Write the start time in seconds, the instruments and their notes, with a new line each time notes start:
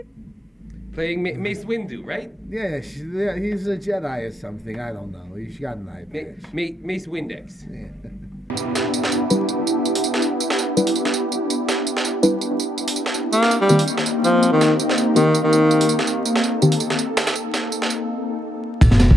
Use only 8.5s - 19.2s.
Already playing: ambient pad B3 D4 E4 G4, downlifter
8.57 tambourine
8.75 snare, tambourine
8.94 tambourine
9.04 snare
9.12 tambourine
9.30 synth stab G3 D4 E4 B4, tambourine
9.49 tambourine
9.67 tambourine
9.85 tambourine
9.95 closed hi-hat
10.04 tambourine
10.14 snare
10.22 tambourine
10.40 tambourine
10.50 snare
10.59 tambourine
10.77 synth stab G3 D4 E4 B4, tambourine
10.87 closed hi-hat
10.96 tambourine
11.05 snare
11.14 tambourine
11.32 tambourine
11.50 tambourine
11.68 snare, tambourine
11.87 tambourine
11.97 snare
12.05 tambourine
12.23 synth stab G3 D4 E4 B4, tambourine
12.41 tambourine
12.60 tambourine
12.78 tambourine
12.88 closed hi-hat
12.96 ambient pad A#3 C4 D#4 G4, tambourine
13.06 snare
13.14 tambourine
13.32 tenor saxophone A#3, tambourine
13.43 snare
13.51 tambourine
13.61 tenor saxophone G3
13.69 synth stab D#3 A#3 C4 G4, tambourine
13.79 closed hi-hat
13.88 tambourine
13.98 snare
14.06 tambourine
14.24 tenor saxophone F3, tambourine
14.43 tambourine
14.52 tenor saxophone D#3
14.61 snare, tambourine
14.79 tambourine
14.89 snare
14.98 tambourine
15.16 synth stab D#3 A#3 C4 G4, tenor saxophone D#3, tambourine
15.34 tambourine
15.44 tenor saxophone D#3
15.53 tambourine
15.71 tambourine
15.81 closed hi-hat
15.89 ambient pad A4, tambourine
15.99 snare
16.07 tambourine
16.25 tambourine
16.36 snare
16.44 tambourine
16.62 synth stab D#3 A#3 C4 G4, tambourine
16.72 closed hi-hat
16.80 tambourine
16.90 snare
16.99 tambourine
17.17 snare, tambourine
17.27 snare, tambourine
17.35 tambourine
17.54 snare, tambourine
17.72 tambourine
17.82 snare
17.90 tambourine
18.81 808-style bass E1, ambient pad B3 D4 E4 G4, kick, ride, tambourine, sub drop
18.91 snare
18.99 snare, ride, tambourine
19.11 kick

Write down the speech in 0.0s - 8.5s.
Playing Ma- Mace Windu, right? Yeah, she, yeah, he's a Jedi or something. I don't know. He's got an eye Ma- patch. Ma- Mace Windex.